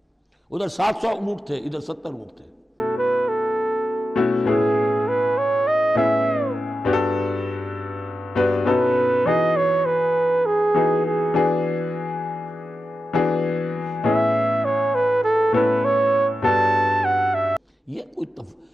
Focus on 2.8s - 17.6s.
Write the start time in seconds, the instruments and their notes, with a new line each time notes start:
Already playing: grand piano B2 A3 C#4 E4 F#4, flugelhorn A4
2.98 flugelhorn B4
3.28 flugelhorn A4
4.15 grand piano B2 A3 C#4 E4 F#4
4.45 grand piano A2 B3 C#4 E4 G#4, flugelhorn G#4
5.08 flugelhorn B4
5.38 flugelhorn C#5
5.67 flugelhorn D#5
5.95 grand piano A2 B3 C#4 E4 G#4, flugelhorn E5
6.85 grand piano G2 B3 D4 F#4 G4
6.93 grand piano A4
8.35 grand piano G2 B3 D4 F#4 B4
8.66 grand piano B2 C#4 D#4 F#4 A4, flugelhorn B4
9.26 grand piano E3 B3 D#4 F#4 G#4, flugelhorn D#5
9.57 flugelhorn C#5
9.85 flugelhorn B4
10.46 flugelhorn G#4
10.75 grand piano E3 B3 D#4 F#4 G#4
11.06 flugelhorn G#4
11.34 grand piano E3 B3 D4 F#4 G#4
13.13 grand piano E3 B3 D4 F#4 G#4
14.04 grand piano A2 B3 C#4 E4 G#4, flugelhorn E5
14.65 flugelhorn C#5
14.95 flugelhorn B4
15.24 flugelhorn A4
15.52 grand piano A2 B3 C#4 E4 A4, flugelhorn B4
15.85 flugelhorn C#5
16.42 grand piano G2 B3 D4 F#4 A4, flugelhorn A5
17.04 flugelhorn F#5
17.35 flugelhorn E5